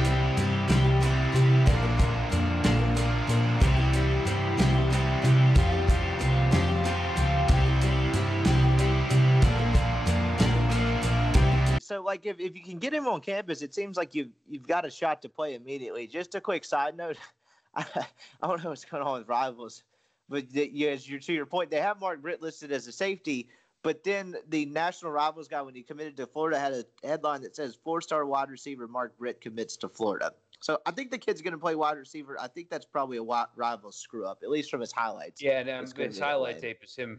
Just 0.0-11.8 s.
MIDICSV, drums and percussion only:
0, 0, Header, 1, 2, 480
1, 0, Start_track
1, 0, Tempo, 645856
1, 1250, Time_signature, 6, 3, 24, 8
1, 8760, End_track
2, 0, Start_track
2, 0, Title_t, "Drums"
2, 35, Note_on_c, 9, 42, 55
2, 109, Note_off_c, 9, 42, 0
2, 278, Note_on_c, 9, 42, 55
2, 352, Note_off_c, 9, 42, 0
2, 519, Note_on_c, 9, 42, 69
2, 524, Note_on_c, 9, 38, 94
2, 593, Note_off_c, 9, 42, 0
2, 598, Note_off_c, 9, 38, 0
2, 763, Note_on_c, 9, 42, 53
2, 837, Note_off_c, 9, 42, 0
2, 1009, Note_on_c, 9, 42, 49
2, 1083, Note_off_c, 9, 42, 0
2, 1243, Note_on_c, 9, 42, 73
2, 1244, Note_on_c, 9, 36, 98
2, 1317, Note_off_c, 9, 42, 0
2, 1319, Note_off_c, 9, 36, 0
2, 1483, Note_on_c, 9, 42, 58
2, 1484, Note_on_c, 9, 36, 72
2, 1557, Note_off_c, 9, 42, 0
2, 1558, Note_off_c, 9, 36, 0
2, 1725, Note_on_c, 9, 42, 56
2, 1799, Note_off_c, 9, 42, 0
2, 1962, Note_on_c, 9, 42, 69
2, 1967, Note_on_c, 9, 38, 90
2, 2036, Note_off_c, 9, 42, 0
2, 2042, Note_off_c, 9, 38, 0
2, 2206, Note_on_c, 9, 42, 56
2, 2281, Note_off_c, 9, 42, 0
2, 2448, Note_on_c, 9, 42, 52
2, 2522, Note_off_c, 9, 42, 0
2, 2687, Note_on_c, 9, 42, 84
2, 2688, Note_on_c, 9, 36, 101
2, 2761, Note_off_c, 9, 42, 0
2, 2762, Note_off_c, 9, 36, 0
2, 2924, Note_on_c, 9, 42, 62
2, 2999, Note_off_c, 9, 42, 0
2, 3172, Note_on_c, 9, 42, 61
2, 3247, Note_off_c, 9, 42, 0
2, 3416, Note_on_c, 9, 42, 68
2, 3421, Note_on_c, 9, 38, 92
2, 3490, Note_off_c, 9, 42, 0
2, 3495, Note_off_c, 9, 38, 0
2, 3662, Note_on_c, 9, 42, 53
2, 3736, Note_off_c, 9, 42, 0
2, 3900, Note_on_c, 9, 42, 53
2, 3974, Note_off_c, 9, 42, 0
2, 4130, Note_on_c, 9, 42, 80
2, 4132, Note_on_c, 9, 36, 103
2, 4204, Note_off_c, 9, 42, 0
2, 4207, Note_off_c, 9, 36, 0
2, 4375, Note_on_c, 9, 36, 70
2, 4382, Note_on_c, 9, 42, 61
2, 4449, Note_off_c, 9, 36, 0
2, 4456, Note_off_c, 9, 42, 0
2, 4613, Note_on_c, 9, 42, 54
2, 4688, Note_off_c, 9, 42, 0
2, 4848, Note_on_c, 9, 42, 61
2, 4853, Note_on_c, 9, 38, 102
2, 4922, Note_off_c, 9, 42, 0
2, 4928, Note_off_c, 9, 38, 0
2, 5094, Note_on_c, 9, 42, 45
2, 5168, Note_off_c, 9, 42, 0
2, 5329, Note_on_c, 9, 42, 52
2, 5403, Note_off_c, 9, 42, 0
2, 5563, Note_on_c, 9, 42, 75
2, 5570, Note_on_c, 9, 36, 93
2, 5637, Note_off_c, 9, 42, 0
2, 5645, Note_off_c, 9, 36, 0
2, 5808, Note_on_c, 9, 42, 54
2, 5883, Note_off_c, 9, 42, 0
2, 6047, Note_on_c, 9, 42, 57
2, 6121, Note_off_c, 9, 42, 0
2, 6280, Note_on_c, 9, 42, 71
2, 6285, Note_on_c, 9, 38, 90
2, 6354, Note_off_c, 9, 42, 0
2, 6359, Note_off_c, 9, 38, 0
2, 6531, Note_on_c, 9, 42, 53
2, 6605, Note_off_c, 9, 42, 0
2, 6767, Note_on_c, 9, 42, 61
2, 6841, Note_off_c, 9, 42, 0
2, 7003, Note_on_c, 9, 42, 83
2, 7006, Note_on_c, 9, 36, 96
2, 7077, Note_off_c, 9, 42, 0
2, 7081, Note_off_c, 9, 36, 0
2, 7245, Note_on_c, 9, 36, 74
2, 7246, Note_on_c, 9, 42, 63
2, 7319, Note_off_c, 9, 36, 0
2, 7320, Note_off_c, 9, 42, 0
2, 7485, Note_on_c, 9, 42, 61
2, 7559, Note_off_c, 9, 42, 0
2, 7728, Note_on_c, 9, 42, 73
2, 7733, Note_on_c, 9, 38, 94
2, 7803, Note_off_c, 9, 42, 0
2, 7808, Note_off_c, 9, 38, 0
2, 7964, Note_on_c, 9, 42, 54
2, 8038, Note_off_c, 9, 42, 0
2, 8197, Note_on_c, 9, 42, 54
2, 8271, Note_off_c, 9, 42, 0
2, 8427, Note_on_c, 9, 42, 79
2, 8437, Note_on_c, 9, 36, 102
2, 8501, Note_off_c, 9, 42, 0
2, 8511, Note_off_c, 9, 36, 0
2, 8669, Note_on_c, 9, 42, 58
2, 8744, Note_off_c, 9, 42, 0
2, 8760, End_track
0, 0, End_of_file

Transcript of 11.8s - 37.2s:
So like if, if you can get him on campus, it seems like you've you've got a shot to play immediately. Just a quick side note, I, I don't know what's going on with rivals, but the, yeah, as you to your point, they have Mark Britt listed as a safety, but then the national rivals guy when he committed to Florida had a headline that says four star wide receiver Mark Britt commits to Florida. So I think the kid's going to play wide receiver. I think that's probably a rival screw up, at least from his highlights. Yeah, and um, his highlight tape is him.